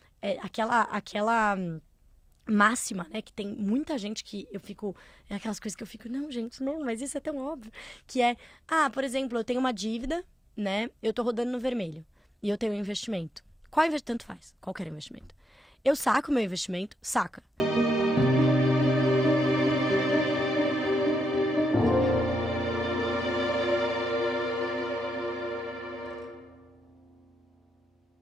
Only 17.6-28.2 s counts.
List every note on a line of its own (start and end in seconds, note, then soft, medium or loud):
17.60 18.13 G2 soft
17.60 18.14 G2 soft
17.60 18.13 D#3 soft
17.60 17.97 G3 soft
17.60 17.77 A#3 soft
17.60 18.14 A#3 soft
17.60 21.77 D#4 medium
17.60 21.78 G4 medium
17.60 18.14 D#5 medium
17.77 18.16 A#3 soft
17.97 18.17 G3 soft
18.17 21.77 C3 soft
18.17 21.78 C4 medium
18.17 21.78 D5 medium
18.38 18.80 D#4 soft
18.60 19.01 G4 soft
18.81 19.22 D#4 soft
19.03 19.44 G4 soft
19.24 19.65 D#4 soft
19.46 20.34 G4 soft
19.67 20.12 D#4 soft
19.90 21.77 G3 soft
20.13 20.57 D#4 soft
20.36 20.82 G4 soft
20.59 21.05 D#4 soft
20.83 21.30 G4 soft
21.07 21.56 D#4 soft
21.32 21.80 G4 soft
21.57 21.81 D#4 soft
21.73 26.02 A#1 soft
21.73 26.06 F2 soft
21.80 26.09 D3 soft
21.80 26.13 A#3 soft
21.80 26.10 C4 soft
21.80 26.10 F4 soft
21.80 26.09 A#4 soft
21.80 26.10 D5 medium
21.87 26.16 F4 soft
21.87 26.19 C5 soft